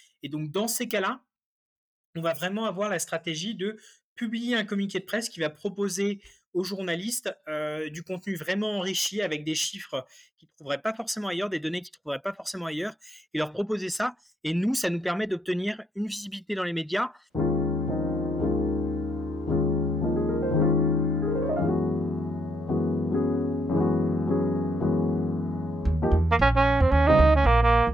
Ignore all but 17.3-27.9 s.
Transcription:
17.35 D#2 D#3 G#3 C#4
17.39 F4
17.88 D#3 F3 C4 D#4
18.39 D#2 D#3 G#3 C#4
18.43 F4
19.47 D#2 D#3 G#3 C#4
19.51 F4
20.01 F3 A#3 D#4 F4
20.16 G#4
20.29 A#4
20.42 C5
20.51 D#2 D#3
20.56 G#3 C#4
20.62 F4
21.22 G#4
21.28 A#4
21.35 C5
21.42 C#5
21.49 D#5
21.56 F#2 F5
21.60 E3 G#3
21.65 B3 F#4
22.68 F#2 E3 G#3 B3 F#4
23.11 F#3 B3 C#4 G#4
23.69 F#2 E3
23.74 G#3 B3
23.80 F#4
24.27 F#3 B3 C#4 G#4
24.81 F#2 E3 G#3 B3 F#4
25.85 D#2
26.02 F3 A#3 D#4 G4
26.12 E2
26.31 A#3
26.39 A#1 C#4
26.56 C#4
26.80 E2 C4
26.91 D#2 C#4
27.07 C#3 G3 C4 D#4
27.19 D2
27.35 C#4
27.44 A#1 A#3
27.63 A#3
27.87 C#2

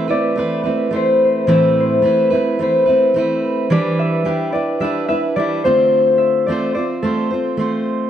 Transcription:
Already playing: E3 E5
0.08 A3 C4 E4 B4 D5
0.36 A3 C4 E4 B4
0.64 A3 C4 E4 B4
0.91 A3 C4 E4 B4
0.96 C5
1.25 C5
1.47 A2 E3 A3 C4 E4 B4
1.52 E5
1.80 C5
2.02 A3 C4 E4 B4
2.08 B4
2.30 A3 C4 E4 B4
2.35 B4
2.59 A3 C4 E4 B4 C5
2.86 A3 C4 E4 B4
3.14 A3 C4 E4
3.18 B4
3.70 E3 G3 D4 E4 B4 D5
3.99 E5
4.25 G3 D4 E4 B4 G5
4.52 D4 E4 B4 D5
4.80 G3 D4 E4 E5
4.84 B4
5.08 D4 E4 B4 E5
5.36 G3 D4 E4 D5
5.40 B4
5.64 D3 A3 C4 F4 C5
6.18 E5
6.46 A3 C4 F4 D5
6.52 C5
6.74 C4 F4 C5 D5
7.02 A3 C4 F4 A4 C5
7.30 C4 F4 C5
7.57 A3 C4 F4 C5

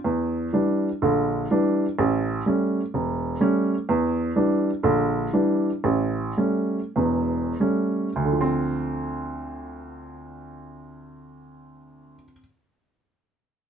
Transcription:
0.04 E2
0.53 E3 G3 D4
1.02 A#1 D3
1.51 E3 G3 D4
1.99 A1
2.46 G3 A3 C#4
2.94 E1
3.41 G3 A3 C#4
3.89 E2
4.36 E3 G3 D4
4.83 A#1 D3
5.33 E3 G3 D4
5.84 A1
6.37 G3 A3 C#4
6.96 E1 E2
7.60 G3 A3 C#4
8.16 D2
8.25 D3
8.33 F3
8.41 C4

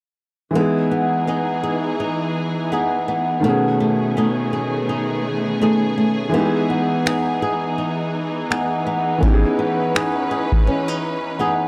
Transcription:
0.51 E3 G#3
0.55 E3 B3 D#4 G#4
0.60 G#4
0.91 B3
1.27 B3 D#4 G#4
1.63 G#4
2.00 D#4
2.72 B3 D#4 G#4
3.08 B3
3.40 B2 D#3 A3 C#4
3.44 A3 B3 C#4 G#4
3.49 G#4
3.80 A3
4.17 A3 D#4 G#4
4.53 G#4
4.89 D#4
5.62 A3 D#4 G#4
5.98 A3
6.29 E3 G#3
6.34 E3 B3 D#4
6.39 G4
6.45 G#4
6.70 B3
7.06 B3 D#4 G#4, finger snap
7.42 G#4
7.78 D#4
8.50 B3 D#4 G#4, finger snap
8.87 B3
9.18 E3 B3
9.23 E3 C#4 D#4 B4, kick
9.28 G4
9.34 G#4
9.59 B3
9.95 B3 D#4 G#4, finger snap
10.31 G#4
10.52 kick
10.67 C#4
10.88 D#4
11.39 B3 D#4 G#4

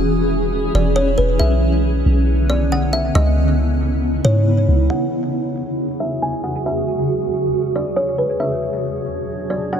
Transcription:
Already playing: E1 E3 C#4 E4 G#4 E5
0.74 E1 D5
0.96 C#5
1.18 E1 B4
1.39 B1 D3 B3 E5
2.06 B1
2.50 D5
2.72 F#5
2.93 E5
3.15 C#2 C#3 B3 D#4 E4 D#5
4.25 G#2 C#5
4.68 C#2
4.90 E2 C#3 F#4 G#4 F#5
6.00 E5
6.22 G#5
6.44 F#5
6.66 E5
7.76 D5
7.96 C#5
8.18 B4
8.40 B2 F#3 D4 C#5 E5
9.50 D5
9.73 F#5

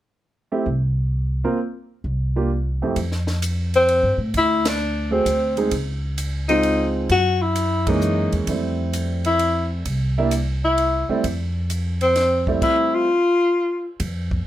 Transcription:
0.52 A3 C4 E4 G4
0.66 C2
1.44 A#3 C4 F4 A#4
2.04 C2
2.36 A#3 D4 F4 G4
2.82 F2 A3 C4 E4 G4
2.96 F2, kick, ride
3.12 snare
3.27 snare
3.42 hi-hat pedal, ride
3.74 C4, ride
3.89 ride
4.03 G2
4.18 A2
4.34 D2 E4, kick, ride
4.65 D4, snare, ride
5.11 A3 C4 F#4 G#4
5.26 D2, hi-hat pedal, ride
5.57 G#3 C4 D#4 G#4, ride
5.71 C#2, kick, ride
6.18 hi-hat pedal, ride
6.48 G#3 C4 D#4 F4, ride
6.63 ride
7.09 F#2 F#4, kick, ride
7.42 E4
7.56 hi-hat pedal, ride
7.87 E3 G#3 A#3 C#4 D#4, kick, ride
8.01 hi-hat pedal
8.32 E2, ride
8.47 F2 G3 A3 C4 E4, kick, ride
8.93 hi-hat pedal, ride
9.25 E4, ride
9.39 ride
9.85 C2, kick, ride
10.18 G3 A#3 D4 E4
10.31 hi-hat pedal, ride
10.64 E4
10.78 ride
11.09 G3 A3 C4 E4, muted upright bass stroke
11.24 F2, kick, ride
11.70 hi-hat pedal, ride
12.01 C4, ride
12.16 snare, ride
12.47 G3 A3 C4 E4, kick
12.62 E4, kick, crash
12.94 F4
14.00 F2, kick, ride
14.31 kick

